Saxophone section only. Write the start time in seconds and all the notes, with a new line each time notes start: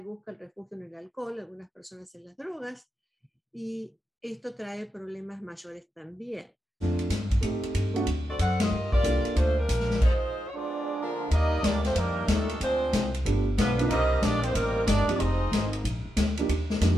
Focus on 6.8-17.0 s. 8.30 C4 F#4 A4 D5
8.41 D4 A4 C5 F#5
8.62 A#3 F4 G4 D#5
8.92 A#3 F4 G4 D5
9.37 A3 D4 F4 C5
9.58 G3 D4 F4 A#4
10.02 G#3 D#4 F4 C5
10.48 C#5
10.56 B3 F4 G#4 D5
11.02 G#3 D4 F4 A#4
11.34 A#3 G4 D5 D#5
11.65 A#3 D#4 G4 D5
11.86 A3 D4 F4 C5
11.98 G3 D4 D#4 A#4
12.30 G3 D4 D#4 A4
12.62 G#3 D4 F4 C5
13.61 G3 D4 F4 B4
13.92 C4 G4 A#4 D#5
14.24 A#3 D#4 G4 D5
14.43 A#3 D#4 G4 C5
14.54 G3 C4 D#4 A#4
14.87 A#3 D#4 G4 D5
15.16 D5 D#5
15.20 C4 F4 G#4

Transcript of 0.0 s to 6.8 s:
busca el refugio en el alcohol, algunas personas en las drogas, y esto trae problemas mayores también.